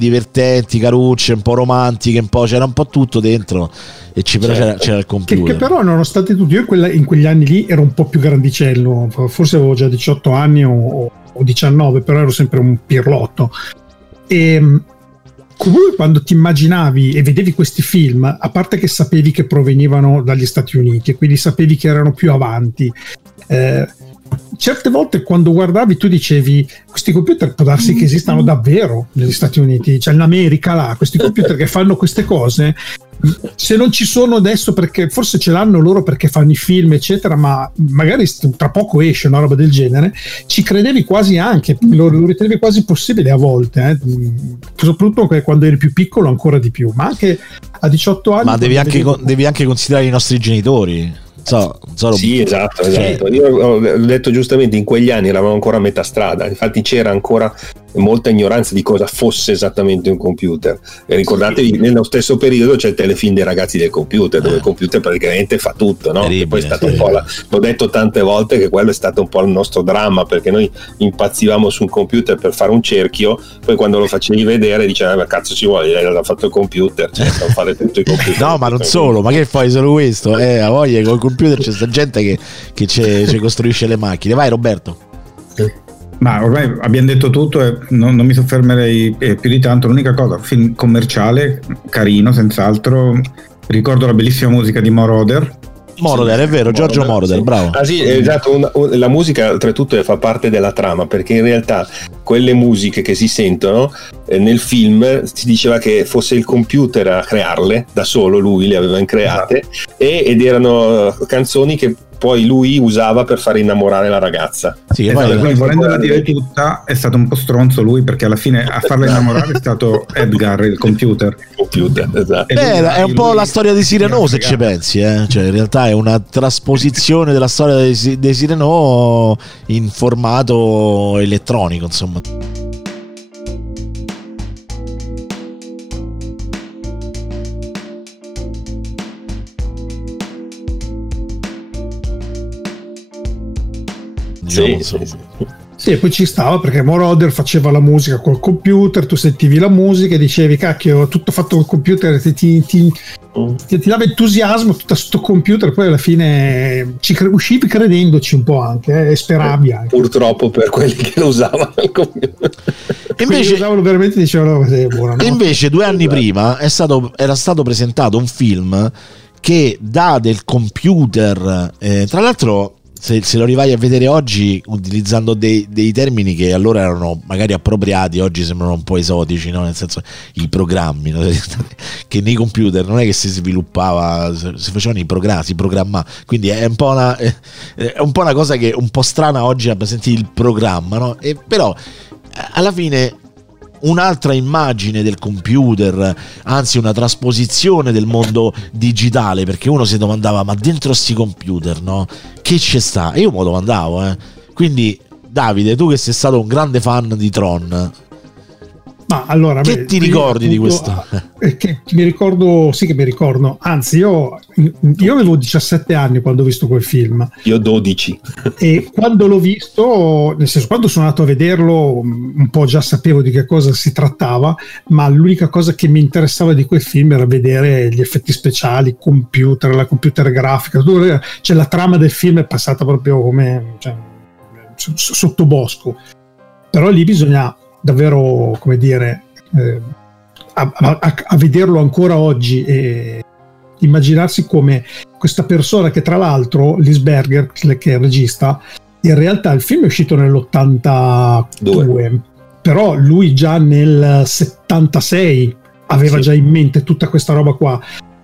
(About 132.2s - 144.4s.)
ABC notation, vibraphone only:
X:1
M:4/4
L:1/16
Q:"Swing 16ths" 1/4=98
K:Am
V:1 name="Vibraphone"
[A,DFd]6 z [A,DFd] [A,CEc]6 z2 | [^G,B,EB]2 [G,B,EB]6 [A,CEc]6 [A,DFd] z | [A,DFd]6 z [A,DFd] [A,CEc]6 z2 | [^G,B,EB]2 [G,B,EB]6 [A,CEc]6 [A,DFd] z |
[A,DFd]6 z [A,DFd] [A,CEc]6 z2 |]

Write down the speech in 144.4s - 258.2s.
Diciamo, sì, insomma. Sì, sì. Sì, e poi ci stava perché Moroder faceva la musica col computer, tu sentivi la musica e dicevi, cacchio, tutto fatto col computer, ti, ti, ti, ti, ti dava entusiasmo tutto questo computer, poi alla fine ci cre- uscivi credendoci un po' anche eh, e speravi anche. Purtroppo per quelli che lo usavano il computer. Invece, usavano veramente dicevano eh, invece due anni esatto. prima stato, era stato presentato un film che dà del computer, eh, tra l'altro se, se, lo rivai a vedere oggi utilizzando dei, dei, termini che allora erano magari appropriati, oggi sembrano un po' esotici, no? nel senso i programmi, no? che nei computer non è che si sviluppava, si facevano i programmi, si programma, quindi è un una, è un po' una cosa che è un po' strana oggi sentire il programma, no? e, però alla fine un'altra immagine del computer, anzi una trasposizione del mondo digitale, perché uno si domandava ma dentro sti computer, no? Che ci sta? E io me lo domandavo, eh. Quindi Davide, tu che sei stato un grande fan di Tron, ma allora, che beh, ti ricordi di appunto, questo? eh, Che mi ricordo, sì che mi ricordo. Anzi, io, io avevo 17 anni quando ho visto quel film Io 12. e quando l'ho visto, nel senso, quando sono andato a vederlo, un po' già sapevo di che cosa si trattava, ma l'unica cosa che mi interessava di quel film era vedere gli effetti speciali, il computer, la computer grafica, cioè la trama del film è passata proprio come cioè, s- s- sotto bosco. Però lì bisogna davvero, come dire, eh, a, a- a vederlo ancora oggi e immaginarsi come questa persona che tra l'altro, Lisberger, che è il regista, in realtà il film è uscito nell'82, però lui già nel 76 aveva Sì. già in mente tutta questa roba qua.